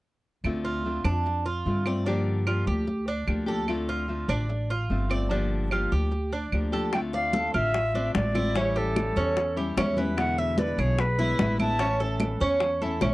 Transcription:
0.44 D2 D3 A3 C4 F4, claves
0.65 F4
0.84 D3 A3 C4 F4
1.04 F2 D4, claves
1.26 muted nylon-string guitar stroke
1.46 F4
1.66 G2 D3 A3 C4 F4
1.86 A3 C4 F4 D5, claves
2.06 D3 F3 A#3 D4 G4
2.47 F3 A#3 D4 F4 G4, claves
2.67 D2 G4
2.87 muted nylon-string guitar stroke
3.08 D4
3.27 D2 F3 A#3 D4 G4, claves
3.46 F3 A#3 D4 G4 A4
3.68 D3 A3 C4 F4, claves
3.89 F4
4.08 D3 A3 C4 F4
4.28 A1 D4, claves
4.49 muted nylon-string guitar stroke
4.70 F4
4.90 G1 D3 A3 C4 F4
5.09 A3 C4 F4 D5, claves
5.30 D3 F3 A#3 D4 G4
5.71 F3 A#3 D4 F4 G4, claves
5.92 D2 G4
6.11 muted nylon-string guitar stroke
6.33 D4
6.52 D2 F3 A#3 D4 G4, claves
6.72 F3 A#3 D4 G4 A4
6.93 D3 A3 C4 F4 G5, high bongo, high conga, claves
7.13 D5 F5, high bongo, high conga
7.33 A4, high bongo, high conga
7.54 A1 F4 E5, high conga, claves
7.74 muted nylon-string guitar stroke, high bongo, high conga
7.94 A3 C4 D4 F4, high bongo, high conga
8.14 A1 D3 A3 C4 F4 D5, high bongo, low bongo, high conga
8.34 A3 C4 E4 F4, high bongo, high conga, claves
8.54 E3 G3 C#4 E4 C#5, high bongo, high conga
8.76 G4 A4, high bongo, high conga
8.96 high bongo, high conga, claves
9.16 E2 C#4, high bongo, high conga
9.36 muted nylon-string guitar stroke, high bongo, high conga
9.57 G3 C#4 E4 G4, high conga
9.77 E2 E3 G3 C#4 E4, high bongo, low bongo, high conga, claves
9.97 G3 C#4 E4 B4, high bongo, high conga
10.17 B2 D3 G#3 B3 E4 F#5, high bongo, high conga, claves
10.38 E5, high bongo, high conga
10.58 B4 D5, high bongo, high conga
10.78 B1 G#4 C#5, high conga, claves
10.99 B4, muted nylon-string guitar stroke, high bongo, high conga
11.19 D3 G#3 B3 E4, high bongo, high conga
11.39 A1 D3 G#3 B3 E4, high bongo, low bongo, high conga
11.59 D3 G#3 B3 E4 A5, high bongo, high conga, claves
11.79 E3 A3 C#4 E4, high bongo, high conga
12.00 A4, high bongo, high conga
12.20 high bongo, high conga, claves
12.40 E2 C#4, high bongo, high conga
12.60 muted nylon-string guitar stroke, high bongo, high conga
12.81 A3 C#4 E4 A4, high conga
13.01 A#1 E3 A3 C#4 E4, high bongo, high conga, claves

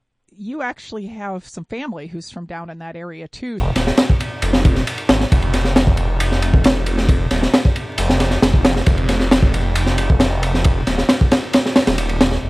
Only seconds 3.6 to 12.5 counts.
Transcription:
Already playing: F1
3.76 D#1, snare, ride
3.87 snare
3.97 snare, ride
4.10 kick
4.20 ride
4.42 F1, ride
4.53 snare
4.65 kick, ride
4.75 snare
4.87 ride
4.98 ride
5.09 G#1, snare, ride
5.21 snare
5.32 F1, kick, ride
5.42 ride
5.53 snare, ride
5.65 snare
5.76 snare, ride
5.87 kick
5.97 ride
6.20 ride
6.32 snare
6.42 ride
6.54 kick
6.64 snare, ride
6.86 ride
6.98 snare
7.09 kick, ride
7.31 D#1, snare, ride
7.43 snare
7.54 snare, ride
7.65 kick
7.76 ride
7.98 F1, ride
8.09 snare
8.20 snare, ride
8.31 snare
8.42 F1, snare, ride
8.54 kick
8.65 snare, ride
8.76 snare
8.86 F1, kick, ride
8.98 ride
9.09 snare, ride
9.20 snare
9.31 snare, ride
9.42 kick
9.54 ride
9.75 ride
9.86 snare
9.98 ride
10.10 kick
10.20 snare, ride
10.43 ride
10.54 snare
10.64 kick, ride
10.87 D#1, snare, ride
10.98 snare
11.09 snare, ride
11.21 kick
11.31 snare, ride
11.53 snare, ride
11.66 snare
11.76 snare, ride
11.87 D#1, snare, ride
11.98 ride
12.09 ride
12.21 snare, ride
12.32 snare
12.43 F1

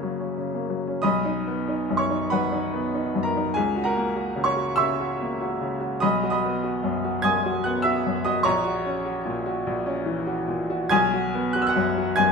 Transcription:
Already playing: F#2 C#3 F#3 A#3 C#4 C#5 D#5
0.03 F#3
0.20 C#4
0.38 C#3
0.54 A#3
0.70 F#3
0.87 C#4
1.02 B1 D#5 B5 D#6
1.25 D#4
1.47 B3
1.68 D#4
1.90 F#2
1.97 C#5 C#6
2.10 D#4
2.30 F#2 B4 F#5 B5
2.52 D#4
2.73 B3
2.94 D#4
3.15 F#2
3.23 A#4 A#5
3.36 D#4
3.54 C#2 G#4 G#5
3.76 F#4
3.84 A#4 F#5 A#5
3.96 A#3
4.16 F#4
4.36 C#3
4.44 C#5 C#6
4.56 F#4
4.76 C#3 E5 C#6 E6
5.00 F#4
5.21 A#3
5.41 F#4
5.61 C#3
5.81 F#4
6.00 B1 D#5 B5 D#6
6.23 F#4
6.30 D#5 B5 D#6
6.44 B3
6.64 F#4
6.83 F#2
7.04 F#4
7.22 F#2 G#5 D#6 G#6
7.46 F#4
7.64 B3 F#5 F#6
7.82 F#4 E5 E6
8.07 F#2
8.25 F#4 D#5 D#6
8.43 A#1 C#5 A#5 C#6
8.65 F#4
8.86 C#4
9.06 F#4
9.25 A#2
9.46 F#4
9.67 A#1
9.86 C#4
10.06 E3
10.27 F#4
10.48 A#2
10.70 F#4
10.89 B1 G#5 D#6 G#6
11.14 F#4
11.35 B3
11.53 F#4 F#6
11.62 E6
11.67 F#5 F#6
11.76 F#2
11.98 F#4
12.16 F#2 G#5 G#6

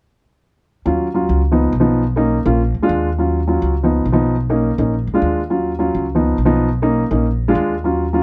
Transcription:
0.85 D#2 F#3 C#4 F4
1.14 F#3 C#4 F4
1.29 C#2
1.52 F3 B3 D#4
1.73 B1
1.80 F3 B3 D#4
2.16 A#3 C#4 D#4
2.45 A#1 A#3 C#4 F4
2.74 D2
2.82 G#3 D4 F4
2.89 D#2
3.18 F#3 C#4 F4
3.47 F#3 C#4 F4
3.62 C#2
3.83 F3 B3 D#4
4.06 B1
4.12 F3 B3 D#4
4.50 A#3 C#4 D#4
4.78 A#1 A#3 C#4 D#4
5.07 D2
5.14 G#3 D4 F4
5.22 D#2
5.50 F#3 C#4 F4
5.79 F#3 C#4 F4
5.95 C#2
6.15 F3 B3 D#4
6.38 B1
6.45 F3 B3 D#4
6.82 A#3 C#4 D#4
7.11 A#1 A#3 C#4 D#4
7.48 G#3 D4 F4
7.55 D#2
7.84 F#3 C#4 F4
8.13 F#3 C#4 F4

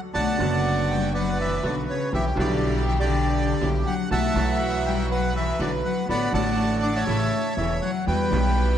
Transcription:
0.14 B1 B2 D3 F#3 A3 B3 D4 F#4 D5 F#5 A5
0.38 F#1 F#2 D3 F#3 B3 D4 F#4
0.91 G3 G5
1.14 F#3 B4 D5 F#5
1.41 E3 E5
1.62 B1 B2 D3 F#3 B3 D4 F#4 D5
1.90 C#3 C#5
2.12 B1 B2 D3 E3 G3 B3 E4 G4 E5
2.35 B1 B2 D3 G3 B3 E4 G4
2.39 D5
2.88 E3 E5
3.00 D3 G4 D5
3.61 B1 B2 D3 G3 B3 E4 G4
3.86 F#3 F#5
4.11 B1 B2 E3 F#3 A3 B3 E4 F#4 E5 F#5 A5
4.33 B1 B2 E3 F#3 B3 E4 F#4
4.37 F#4
4.86 G3 G5
5.11 F#3 B4 F#5
5.35 E3 E5
5.59 B1 B2 D3 E3 F#3 B3 E4 F#4 D5
5.84 F#3 F#5
6.08 A1 A2 D3 F#3 A3 B3 D4 F#4 D5 F#5 B5
6.31 A1 A2 D3 F#3 A3 D4 F#4 D5 F#5 A5
6.35 F#4
6.83 D4 D6
6.96 A3 C#5 E5 A5
7.06 A1 A2 C#3 E3 A3 C#4 E4
7.57 E1 E2 C#3 E3 A3 C#4 E4 E5
7.82 F#3 F#5
8.06 E2 E3 G3 B3 E4 F#4 B4 G5
8.30 B1 B2 E3 G3 B3 E4 G4

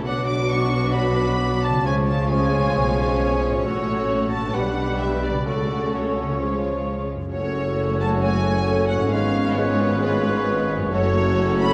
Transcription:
Already playing: B2 D4
0.00 F#4 B4
0.05 B1 B2 F#3 D4 F#4 B4 F#5 D6
0.28 D6
0.51 C#6
0.94 F#3 F#4 B5 D6
1.64 A5
1.69 C#3
1.73 C#4
1.78 F4
1.85 C#2 C#3 F3 G#3 C#4 F4 G#4 C#5 G#5 C#6
2.08 A5
2.31 F3 G#4 G#5 C#6
2.58 B2
2.63 C#4
2.68 F4
2.75 B1 B2 F3 G#4 C#6
3.48 A2
3.53 C#4
3.57 F#4
3.61 A1 F#3 A3 F#4 A4 C#5 C#6
3.66 A2
4.32 A5
4.37 B2
4.42 D4
4.46 G4
4.51 G4 B4 F#5
4.55 B1 B2 G3 D4 B4 B5
5.00 E5
5.24 D5
5.30 C#3
5.34 C#4
5.39 F#4
5.43 A3 C#4 A4 D5
5.47 C#2 C#3 F#3 F#4 A4 C#6
5.94 F#3 A4 C#5 C#6
6.23 C#3
6.28 C#4
6.32 F4
6.37 F3 G#4
6.41 G#3 F4 G#4 C#5 C#6
7.15 F#2
7.19 C#4
7.24 F#4
7.28 F#2 F#3 A4 C#5
7.32 F#1 A3 C#4 F#4 A4 C#5
8.00 A5
8.23 G#5
8.89 F#5
8.95 G#2
9.00 C#4
9.04 F4
9.09 G#1 G#2 B3 B4 F5
9.13 G#1 G#3 F4 B4 C#5 F5
9.56 G#3 B4 C#5
10.02 G#3 B4 C#5
10.76 F#2
10.80 C#4
10.85 F#4
10.89 F#1 F#2 A3 F#4 A4 C#5
10.94 F#3 C#4 F#4 A4 C#5
11.61 B5

